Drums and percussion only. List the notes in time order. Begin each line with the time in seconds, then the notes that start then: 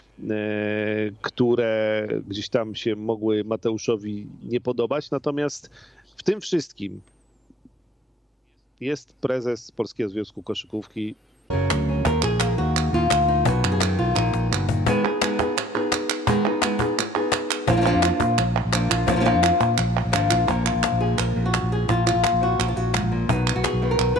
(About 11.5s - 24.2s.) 11.70 cajon slap, clap
12.05 cajon bass, cajon slap
12.22 clap
12.40 cajon slap, clap
12.76 clap
13.10 cajon slap, clap
13.45 cajon bass, clap
13.64 clap
13.80 cajon slap, clap
14.16 cajon slap, clap
14.34 cajon slap
14.52 clap
14.69 cajon bass
14.87 cajon bass
15.04 cajon slap, clap
15.21 cajon slap, clap
15.39 cajon bass, cajon slap
15.58 clap
15.75 clap
15.92 cajon slap, clap
16.09 cajon slap, clap
16.27 cajon bass
16.45 clap
16.62 cajon slap, clap
16.79 cajon bass, clap
16.98 clap
17.15 clap
17.32 cajon slap, clap
17.51 clap
17.67 cajon bass
18.02 cajon slap, clap
18.20 cajon bass, clap
18.38 clap
18.56 clap
18.73 cajon slap, clap
18.91 clap
19.08 cajon bass, clap
19.26 clap
19.43 cajon slap, clap
19.60 cajon bass, cajon slap, clap
19.78 clap
19.96 clap
20.13 cajon slap, clap
20.31 cajon slap, clap
20.48 cajon bass, cajon slap, clap
20.66 clap
20.83 cajon slap, clap
21.18 clap
21.54 cajon slap, clap
21.89 cajon bass, cajon slap
22.07 clap
22.24 cajon slap, clap
22.60 clap
22.94 cajon slap, clap
23.29 cajon bass
23.47 clap
23.64 cajon slap, clap
23.99 clap